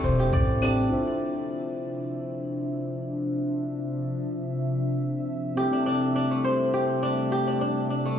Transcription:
0.00 0.33 E1 medium
0.00 1.89 A3 medium
0.00 0.61 C4 medium
0.00 0.62 D4 medium
0.00 0.19 G4 loud
0.00 0.62 G4 medium
0.00 0.62 A4 medium
0.00 1.22 C5 medium
0.00 0.60 E5 loud
0.00 0.63 G5 medium
0.05 shaker medium
0.19 1.61 G4 medium
0.19 shaker soft
0.33 0.87 A1 loud
0.33 1.44 D5 loud
0.33 kick loud
0.33 shaker soft
0.61 0.87 C4 medium
0.61 2.30 D4 medium
0.61 0.88 G4 medium
0.61 0.88 A4 medium
0.61 0.88 G5 medium
0.61 claves medium
0.61 shaker medium
0.78 shaker soft
0.89 8.19 C3 medium
0.89 5.53 F3 medium
0.89 5.53 D4 medium
0.89 5.54 F4 medium
0.89 5.54 C5 medium
0.89 8.19 E5 medium
0.93 5.55 E5 medium
5.55 8.19 G3 medium
5.55 8.19 A3 medium
5.55 8.19 C4 medium
5.55 8.19 G4 medium
5.55 6.73 G4 medium
5.55 8.19 A4 medium
5.55 8.19 E5 medium
5.73 5.86 D4 medium
5.86 6.15 D4 medium
6.15 7.02 D4 medium
6.31 8.05 A3 medium
6.44 7.63 C5 medium
6.74 7.31 G4 medium
7.03 7.47 D4 medium
7.32 8.19 G4 medium
7.47 7.61 D4 medium
7.61 7.90 D4 medium
7.90 8.19 D4 medium
8.05 8.19 A3 medium

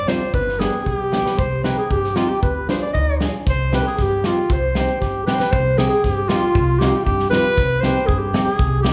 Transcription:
0.00 0.13 G2 loud
0.00 0.32 D5 medium
0.07 0.20 C4 medium
0.07 0.20 D#4 medium
0.07 0.20 F4 medium
0.07 0.34 C5 loud
0.07 snare medium
0.33 0.65 G1 loud
0.33 0.61 B4 medium
0.33 kick medium
0.49 snare soft
0.59 0.72 B3 medium
0.59 0.73 D4 medium
0.59 0.73 G4 medium
0.59 0.86 G#4 medium
0.59 0.88 G#4 medium
0.59 snare medium
0.84 1.18 B1 medium
0.84 1.24 G4 medium
0.84 1.40 G4 loud
0.84 kick medium
1.11 1.25 B3 medium
1.11 1.25 D4 medium
1.11 1.26 G4 medium
1.11 snare medium
1.25 1.36 B4 medium
1.25 snare medium
1.37 1.70 C2 medium
1.37 1.65 C5 medium
1.37 1.64 C5 medium
1.37 kick medium
1.63 1.77 C4 medium
1.63 1.77 D#4 medium
1.63 1.78 G4 medium
1.63 1.79 B4 medium
1.63 1.76 B4 medium
1.63 snare medium
1.78 1.93 G#4 medium
1.91 2.22 G2 loud
1.91 2.18 G4 medium
1.91 2.17 G4 medium
1.91 kick medium
2.04 snare soft
2.16 2.29 C4 medium
2.16 2.29 D#4 medium
2.16 2.29 F4 medium
2.16 2.31 F4 medium
2.16 2.30 G4 medium
2.16 snare medium
2.29 2.41 G4 medium
2.29 2.42 G4 medium
2.42 2.74 D2 loud
2.42 2.67 B4 medium
2.42 2.84 B4 medium
2.42 kick medium
2.69 2.82 D4 medium
2.69 2.82 F4 medium
2.69 2.82 G#4 medium
2.69 2.81 C5 medium
2.69 snare medium
2.82 2.97 D5 medium
2.82 2.93 D5 medium
2.93 3.26 D2 medium
2.93 3.21 D#4 medium
2.93 3.18 D#5 medium
2.93 kick medium
3.20 3.33 D4 medium
3.20 3.34 F4 medium
3.20 3.34 G#4 medium
3.20 snare medium
3.46 3.78 C2 loud
3.46 3.74 C5 medium
3.46 3.77 C5 loud
3.46 kick medium
3.46 snare soft
3.72 3.85 C4 medium
3.72 3.86 D#4 medium
3.72 3.86 G4 medium
3.72 3.87 B4 medium
3.72 snare medium
3.85 3.99 G#4 medium
3.85 4.04 G#4 loud
3.98 4.30 G2 medium
3.98 4.23 G4 medium
3.98 kick medium
3.98 snare soft
4.02 4.28 G4 medium
4.23 4.38 C4 medium
4.23 4.38 D#4 soft
4.23 4.53 F4 medium
4.23 4.54 F4 medium
4.23 4.38 G4 medium
4.23 snare medium
4.50 4.81 C2 medium
4.50 5.01 C5 medium
4.50 5.00 C5 medium
4.50 kick loud
4.75 4.89 C4 medium
4.75 4.89 D#4 medium
4.75 4.89 G4 medium
4.75 snare medium
5.01 5.33 G2 medium
5.01 5.25 G4 medium
5.01 5.28 G4 medium
5.01 kick medium
5.01 snare soft
5.26 5.40 C4 medium
5.26 5.40 D#4 medium
5.26 5.40 G4 medium
5.26 5.36 B4 medium
5.26 5.40 B4 medium
5.26 snare medium
5.34 5.41 C5 medium
5.40 5.53 B4 medium
5.40 snare medium
5.51 5.84 C2 loud
5.51 5.80 C5 medium
5.51 5.79 C5 medium
5.51 kick loud
5.78 5.91 C4 medium
5.78 5.92 D#4 medium
5.78 5.92 G4 medium
5.78 5.91 G#4 medium
5.78 5.89 G#4 medium
5.78 snare loud
5.89 6.06 G#4 medium
6.04 6.35 G2 loud
6.04 6.30 G4 medium
6.04 kick medium
6.04 snare soft
6.29 6.42 C4 medium
6.29 6.42 D#4 medium
6.29 6.81 F4 loud
6.29 6.78 F4 medium
6.29 6.43 G4 medium
6.29 snare loud
6.55 6.86 C2 loud
6.55 kick loud
6.79 6.94 C4 medium
6.79 6.94 D#4 medium
6.79 6.94 F4 medium
6.79 7.05 G4 medium
6.79 7.04 G4 medium
6.79 snare loud
7.05 7.37 G2 loud
7.05 7.30 G4 medium
7.05 7.33 G4 medium
7.05 kick medium
7.19 snare soft
7.30 7.44 C4 medium
7.30 7.44 D#4 medium
7.30 7.45 F4 medium
7.30 7.82 B4 loud
7.30 7.62 B4 loud
7.30 snare loud
7.58 7.88 C2 medium
7.58 kick loud
7.58 snare soft
7.62 7.71 C5 medium
7.69 8.09 B4 medium
7.81 7.95 C4 medium
7.81 7.96 D#4 medium
7.81 8.08 C5 loud
7.81 snare medium
7.85 7.97 G4 medium
8.07 8.39 G2 loud
8.07 8.20 G#4 medium
8.07 kick medium
8.18 8.43 G4 medium
8.18 8.47 G4 medium
8.33 8.46 C4 medium
8.33 8.47 D#4 medium
8.33 8.47 G4 medium
8.33 snare loud
8.44 8.80 G#4 medium
8.44 8.83 G#4 loud
8.59 8.89 C2 loud
8.59 kick loud
8.82 8.92 C4 medium
8.82 8.92 D#4 medium
8.82 8.92 G4 loud
8.82 8.92 G4 medium
8.82 snare loud
8.87 8.92 G4 medium

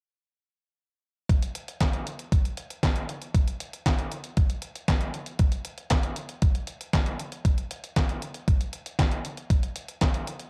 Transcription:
1.29 kick medium
1.29 closed hi-hat medium
1.42 closed hi-hat medium
1.55 closed hi-hat medium
1.68 closed hi-hat soft
1.80 kick loud
1.80 snare loud
1.80 clap medium
1.80 closed hi-hat medium
1.93 closed hi-hat soft
2.07 closed hi-hat medium
2.19 closed hi-hat soft
2.32 kick loud
2.32 closed hi-hat medium
2.45 closed hi-hat soft
2.57 closed hi-hat medium
2.70 closed hi-hat medium
2.83 kick loud
2.83 snare loud
2.83 clap medium
2.83 closed hi-hat medium
2.96 closed hi-hat soft
3.09 closed hi-hat medium
3.22 closed hi-hat soft
3.34 kick medium
3.34 closed hi-hat medium
3.47 closed hi-hat medium
3.60 closed hi-hat medium
3.73 closed hi-hat soft
3.86 kick loud
3.86 snare loud
3.86 clap medium
3.86 closed hi-hat medium
3.98 closed hi-hat soft
4.11 closed hi-hat medium
4.24 closed hi-hat soft
4.37 kick loud
4.37 closed hi-hat medium
4.50 closed hi-hat medium
4.62 closed hi-hat medium
4.75 closed hi-hat soft
4.88 kick loud
4.88 snare loud
4.88 clap medium
4.88 closed hi-hat medium
5.01 closed hi-hat soft
5.14 closed hi-hat medium
5.26 closed hi-hat soft
5.39 kick loud
5.39 closed hi-hat medium
5.52 closed hi-hat medium
5.65 closed hi-hat medium
5.78 closed hi-hat soft
5.90 kick loud
5.90 snare loud
5.90 clap medium
5.90 closed hi-hat medium
6.03 closed hi-hat soft
6.16 closed hi-hat medium
6.29 closed hi-hat medium
6.42 kick loud
6.42 closed hi-hat medium
6.55 closed hi-hat soft
6.67 closed hi-hat medium
6.81 closed hi-hat medium
6.93 kick loud
6.93 snare loud
6.93 clap medium
6.93 closed hi-hat medium
7.06 closed hi-hat soft
7.20 closed hi-hat medium
7.32 closed hi-hat soft
7.45 kick medium
7.45 closed hi-hat medium
7.58 closed hi-hat soft
7.71 closed hi-hat medium
7.84 closed hi-hat soft
7.96 kick loud
7.96 snare loud
7.96 clap medium
7.96 closed hi-hat medium
8.09 closed hi-hat soft
8.22 closed hi-hat medium
8.34 closed hi-hat medium
8.48 kick loud
8.48 closed hi-hat medium
8.61 closed hi-hat soft
8.73 closed hi-hat medium
8.86 closed hi-hat medium
8.99 kick loud
8.99 snare loud
8.99 clap medium
8.99 closed hi-hat medium
9.12 closed hi-hat soft
9.25 closed hi-hat medium
9.37 closed hi-hat soft
9.50 kick medium
9.50 closed hi-hat medium
9.63 closed hi-hat medium
9.76 closed hi-hat medium
9.88 closed hi-hat medium
10.01 kick loud
10.01 snare loud
10.01 clap medium
10.01 closed hi-hat medium
10.14 closed hi-hat soft
10.27 closed hi-hat medium
10.39 closed hi-hat soft

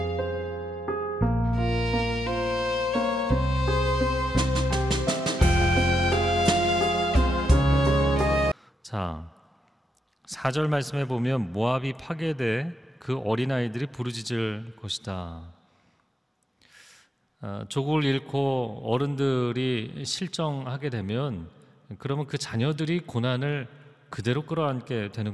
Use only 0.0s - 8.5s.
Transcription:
0.00 1.17 F2 medium
0.00 1.18 F3 medium
0.00 0.83 C4 soft
0.00 0.87 G#4 soft
0.19 1.19 C5 soft
0.88 1.21 G#4 soft
1.21 3.26 A#1 medium
1.21 1.92 A#3 medium
1.57 2.25 F4 soft
1.57 2.28 A#4 medium
1.93 2.93 A#3 soft
2.26 3.27 F4 soft
2.26 2.95 C5 medium
2.94 3.29 A#3 soft
2.94 3.31 C#5 medium
3.30 4.31 C2 medium
3.30 3.99 C4 medium
3.30 5.05 C5 medium
3.68 4.34 G#4 soft
4.01 4.34 C4 soft
4.35 5.01 C2 medium
4.35 5.05 C4 medium
4.35 snare soft
4.55 snare soft
4.70 5.39 G4 soft
4.70 5.03 G5 soft
4.70 snare medium
4.91 snare medium
5.07 5.40 C4 soft
5.07 5.39 E5 medium
5.07 snare medium
5.26 snare medium
5.41 7.45 F1 medium
5.41 7.47 F3 medium
5.41 7.45 F3 medium
5.41 7.47 G#3 medium
5.41 7.47 F4 medium
5.41 6.13 G5 medium
5.41 kick loud
5.41 crash medium
5.77 7.11 C4 medium
5.77 closed hi-hat soft
6.12 6.79 G#4 medium
6.12 7.17 F5 loud
6.12 closed hi-hat medium
6.45 7.46 F4 medium
6.45 snare loud
6.45 closed hi-hat medium
6.81 7.47 G#4 medium
6.81 closed hi-hat soft
7.15 7.49 C4 medium
7.15 7.52 C5 medium
7.15 kick medium
7.15 closed hi-hat soft
7.49 8.52 C#2 loud
7.49 8.52 C#3 medium
7.49 8.52 D#3 medium
7.49 8.52 F3 medium
7.49 8.52 C#4 medium
7.49 8.18 C#5 medium
7.49 kick loud
7.49 closed hi-hat medium
7.85 8.52 G#3 medium
7.85 closed hi-hat soft
8.18 8.52 G#4 medium
8.18 8.52 D#5 loud
8.18 closed hi-hat medium

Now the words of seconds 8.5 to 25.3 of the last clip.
자, 4절 말씀에 보면 모압이 파괴돼 그 어린아이들이 부르짖을 것이다. 어, 조국을 잃고 어른들이 실정하게 되면 그러면 그 자녀들이 고난을 그대로 끌어안게 되는